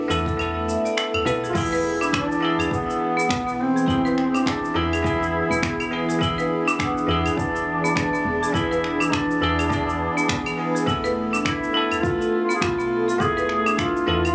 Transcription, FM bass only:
0.10 E2
1.26 B1
1.55 E1
3.29 B1
3.87 E1
4.75 E2
5.50 E1
7.08 E2
7.37 E1
8.25 E1
8.54 E1
9.12 B1
9.41 E2
10.87 E1
12.61 B1
13.20 E1
14.08 E2

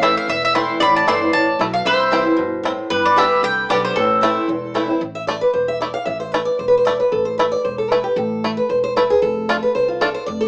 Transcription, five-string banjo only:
0.03 A3 E4
0.55 A3 E4
1.08 A3 E4
1.61 A3 E4
2.13 C4 E4
2.65 C4 E4
3.18 B3 D4 G4
3.71 B3 D4 G4
4.23 A3 E4
4.75 A3 E4
5.28 A3 E4
5.82 A3 E4
6.34 A3 E4
6.87 A3 E4
7.39 A3 E4
7.92 A3 E4
8.44 A3 E4
8.97 A3 E4
9.49 A3 D4 F4
10.01 A3 D4 F4

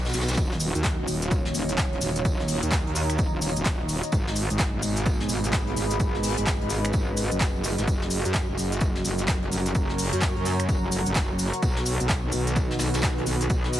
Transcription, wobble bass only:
Already playing: B1
0.14 B1
0.38 D#1
0.75 D#2
0.99 D#1
1.08 D#1
1.55 D#1
2.02 D#1
2.25 D#1
2.63 D#2
2.86 D#2
3.19 D#1
3.57 D#1
3.66 D#1
4.13 G#1
4.50 G#1
4.74 G#1
4.83 G#1
5.30 G#1
5.77 G#1
6.00 G#1
6.38 G#1
6.61 G#1
6.94 G#1
7.32 F#1
7.78 G#1
7.87 F#1
8.25 F#2
8.49 F#1
8.58 F#1
9.05 F#1
9.52 F#1
9.75 F#1
10.13 F#2
10.36 F#2
10.69 F#1
11.06 F#1
11.16 F#1
11.63 B1
12.00 B1
12.24 B1
12.33 B1
12.80 B1
13.27 B1
13.50 B1

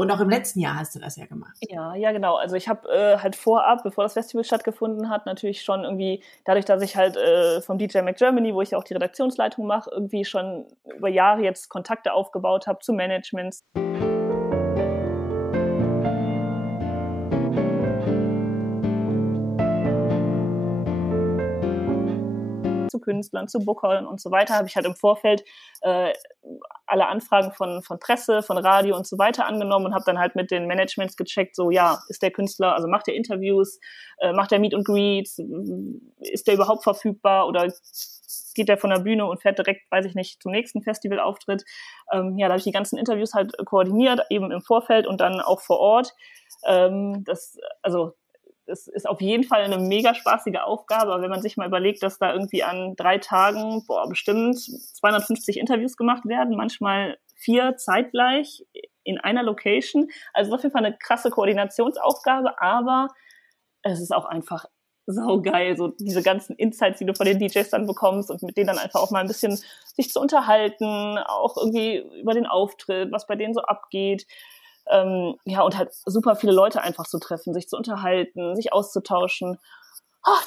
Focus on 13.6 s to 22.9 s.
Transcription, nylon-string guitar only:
13.76 F3 A3 D4 G4
14.00 A3 D4 G4
14.76 C3 A3 D4 G4
15.53 F3 A3 D4
15.79 A#2
16.05 F3 A3 D4
16.80 F2 F3 A3 D4
17.32 E3 A#3 C#4
17.56 G3 A3 D4
17.82 A2
18.06 G3 A3 D4
18.83 A2 G3 A3 D4
19.59 F3 A3 D4
19.85 A#2
20.10 F3 A3 D4
20.86 F2 F3 A3 D4
21.62 G3 C#4 F4
21.88 A2
22.64 G3 C#4 F4

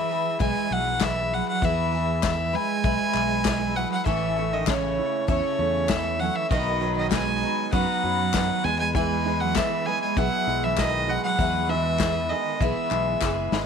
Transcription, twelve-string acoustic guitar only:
0.09 E4 G#4 B4
0.40 E3 E4 G#4 B4
1.00 E3 E4 G#4 B4
1.62 E3 E4 G#4 B4
1.92 E4 G#4 B4
2.23 E3 E4 G#4 B4
2.53 E4 G#4 B4
2.84 E3 E4 G#4 B4
3.45 E3 E4 G#4 B4
3.76 E4 G#4 B4
4.05 A3 C#4 E4 C#5
4.36 C#4 E4 C#5
4.67 A3 C#4 E4 C#5
5.28 A3 C#4 E4 C#5
5.89 A3 C#4 E4 C#5
6.20 C#4 E4 C#5
6.51 B2 B3 D#4 F#4 B4
6.81 D#4 F#4 B4
7.11 B3 D#4 F#4 B4
7.41 D#4 F#4 B4
7.72 B2 B3 D#4 F#4 B4
8.33 B3 D#4 F#4 B4
8.64 E4 G#4 B4
8.95 E3 E4 G#4 B4
9.26 E4 G#4 B4
9.56 E3 E4 G#4 B4
9.87 E4 G#4 B4
10.17 E3 E4 G#4 B4
10.80 G#4 B4
11.39 E3 E4 G#4 B4
11.69 E4 G#4 B4
12.02 G#4 B4
12.61 E3 E4 G#4 B4
13.22 E3 E4 G#4 B4
13.52 E4 G#4 B4

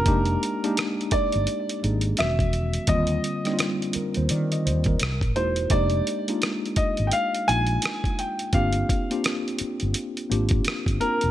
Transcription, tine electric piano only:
0.06 G#3 A#3 D4 D#4 G4
0.63 G#3 A#3 D4 D#4 G4
1.83 G#3 A#3 D4 D#4 G#4
2.18 D#3 F#3 B3 C#4 F#4
2.24 G#3
2.88 D3 G3 A#3 C4 F4
3.45 G3 A#3 C4 D4 D#4
3.54 F4
3.96 A#4
4.17 C5
4.31 D5
4.52 D#5
4.66 C5
4.88 A#4
5.36 G#3 A#3 D#4 E4 F#4
5.71 G#3 A#3 D4 D#4 G4
6.28 G#3 A#3 D4 D#4 F4
7.47 G#3 A#3 D4 D#4 F4
8.53 A#3 C4 D4 F4 G4
9.10 A#3 C4 D4 F4 G4
10.30 A#3 C4 D4 F4 G4
11.00 A#3 C4 D4 F4 A#4

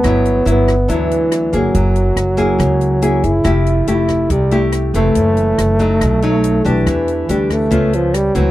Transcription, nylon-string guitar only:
0.03 G2 F#3 B3 E4
0.45 F#3 B3 E4
0.88 D3 F#3 B3 E4
1.53 A#3 E4 G#4
1.74 F#3
2.37 A#3 E4 G#4
2.59 C#3
3.02 A#3 E4 G#4
3.44 F3 A3 E4 G4
3.87 A3 E4 G4
4.30 C3
4.51 A3 E4 G4
4.95 E3 A3 C4
5.16 F#2
5.79 F#3 A3 D#4
6.01 B2
6.22 F#3 A3 D#4
6.65 A3 D4 G4
6.87 E3
7.29 A3 D4 G4
7.71 C#3 A3 B3 F4
8.35 E3 A3 C4

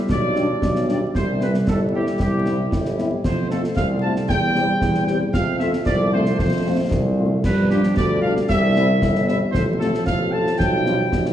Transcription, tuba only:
0.09 B1
0.62 B1
1.14 C2
1.67 G1
2.20 C2
2.72 G1
3.25 F2
3.76 C2
4.29 E2
4.82 E2
5.34 F2
5.86 C2
6.40 F2
6.92 C2
7.45 G2
7.97 D2
8.49 C2
9.01 G1
9.54 A1
10.07 A1
10.60 B1
11.12 B1

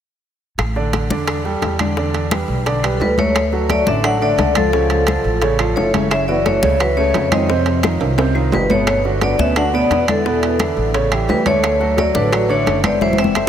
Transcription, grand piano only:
0.76 D3 D4 D5
1.11 D3 D4 D5
1.45 G3 G4 A4
1.80 D3 D4 D5
1.98 D3 D4 D5
2.32 G3 G4 B4
2.66 D3 D4 D5
2.84 G3 G4 B4
3.17 F#3 F#4 A4
3.52 F#3 F#4 A4
3.70 F#3 F#4 A4
3.87 D3 D4 D5
4.04 F#3 F#4 A4
4.21 D3 D4 D5
4.56 F3 F4 A4
4.73 C#3 C#4 C#5
5.08 F3 F4 A4
5.42 C#3 C#4 C#5
5.60 F3 F4 A4
5.94 C#3 C#4 C#5
6.28 E3 E4 F#4
6.45 E3 E4 F#4
6.62 C#3 C#4 C#5
6.79 E3 E4 F#4
6.97 C#3 C#4 C#5
7.32 D#3 D#4 F4
7.49 C3 C4 C5
7.84 D#3 D#4 F4
8.18 C3 C4 C5
8.35 D#3 D#4 F4
8.70 B2 B3 B4
9.05 D3 D4 F#4
9.21 D3 D4 F#4
9.39 B2 B3 B4
9.56 D3 D4 F#4
9.73 B2 B3 B4
10.08 D3 D4 E4
10.26 B2 B3 B4
10.60 D3 D4 E4
10.94 C#3 C#4 C#5
11.12 E3 E4 G4
11.46 D3 D4 C#5
11.80 F#3 F#4 A4
11.97 F#3 F#4 A4
12.15 D3 D4 D5
12.32 F#3 F#4 A4
12.49 D3 D4 C#5
12.83 A3 A4 C5
13.01 E3 E4 E5
13.36 A3 A4 C5

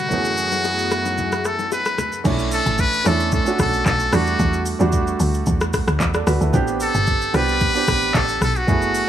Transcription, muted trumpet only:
Already playing: F#4
1.46 A4
1.73 B4
2.53 A4
2.80 B4
3.07 A4
3.34 A4
3.61 A4
3.87 A4
4.15 F#4
6.82 A4
7.36 B4
8.16 A4
8.43 A4
8.57 F#4

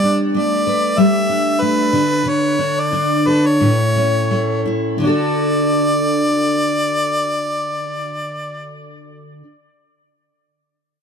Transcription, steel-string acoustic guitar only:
Already playing: G3 B3 G4 B4
0.03 D4
0.34 A3
0.67 B4
0.97 G3
1.29 D4
1.62 A3
1.93 D3
2.25 D3
2.59 D4
2.92 D4
3.26 A4
3.60 A2
3.96 C#4
4.31 A3
4.65 E4
4.98 D3 D4
5.05 F#4 A4

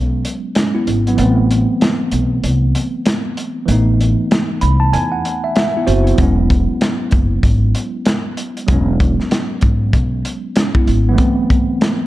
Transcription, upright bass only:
Already playing: B1
0.87 G#1
1.18 A1
2.12 B1
2.43 C2
3.68 A1
4.62 C2
4.93 E2
5.87 F#1
6.18 E1
7.13 F#1
7.43 G#1
8.68 E1
9.63 G#1
9.93 B1
10.87 G#1

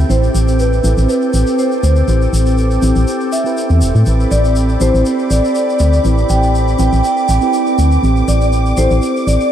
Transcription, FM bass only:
0.10 A1
0.35 A1
0.84 A1
0.97 A1
1.34 A1
1.83 D2
2.08 A1
2.33 A1
2.83 A1
2.96 A1
3.70 E2
3.82 E1
3.95 A2
4.07 A1
4.32 A1
4.81 A1
4.94 A1
5.31 A1
5.80 D2
6.05 A1
6.30 A1
6.79 A1
6.93 A1
7.29 A1
7.79 D2
8.03 A1
8.28 A1
8.78 A1
8.91 A1
9.27 A1

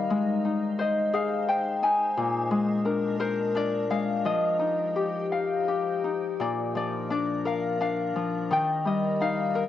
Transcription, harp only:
Already playing: D#3 G3 D#4 A#4 C5 D#5 F5
0.10 G#3
0.45 D#4
0.79 C5 D#5
1.13 G#4 F5
1.49 C5 G5
1.83 D#4 G#5
2.17 A#2
2.51 G#3
2.85 D4 A#4
3.20 A#4 C5
3.55 D4 D5
3.90 G#3 F5
4.25 F3 D#5
4.59 D#4
4.96 G4
5.32 F5
5.68 G4
6.04 D#4
6.40 A#2 D5
6.75 F3 D5
7.10 D4 D5
7.45 A#4 F5
7.80 D4 F5
8.16 F3
8.50 D#3 G5
8.85 G3 D#5
9.20 D#4 F5
9.55 A#4

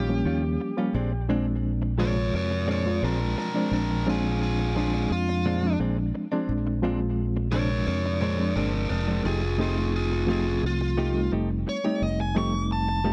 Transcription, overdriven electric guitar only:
Already playing: G4
2.00 A#4 C#5
2.36 A#4 C#5
2.71 A#4 C#5
3.04 D4 A#4
3.38 D4 A#4
3.73 D4 A#4
4.09 F4 G#4
4.42 F4 G#4
4.77 F4 G#4
5.12 F4
7.52 A#4 C#5
7.87 A#4 C#5
8.21 A#4 C#5
8.56 D4 A#4
8.90 D4 A#4
9.25 F4 G#4
9.61 F4 G#4
9.96 F4 G#4
10.30 F4 G#4
10.66 F4
11.69 C#5
12.03 D#5
12.21 G#5
12.38 C#6
12.72 A5

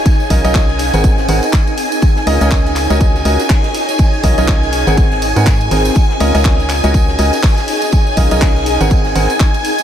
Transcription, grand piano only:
0.30 C#4 F4 A#4 D#5
0.45 C#4 F4 A#4 D#5
0.94 C4 G#4 A#4 F#5
1.29 C4 G#4 A#4 F#5
2.27 C#4 F4 A#4 D#5
2.41 C#4 F4 A#4 D#5
2.90 C#4 F#4 A#4 D#5
3.25 C#4 F#4 A#4 D#5
4.24 C#4 F4 A#4 D#5
4.38 C#4 F4 A#4 D#5
4.87 C4 G#4 A#4 F#5
5.36 C4 G#4 A#4 F#5
5.71 C4 G#4 A#4 G#5
6.20 C#4 F4 A#4 D#5
6.35 C#4 F4 A#4 D#5
6.84 C#4 F#4 A#4 D#5
7.19 C#4 F#4 A#4 D#5
8.17 C#4 F4 A#4 D#5
8.31 C#4 F4 A#4 D#5
8.81 C4 G#4 A#4 F#5
9.15 C4 G#4 A#4 F#5

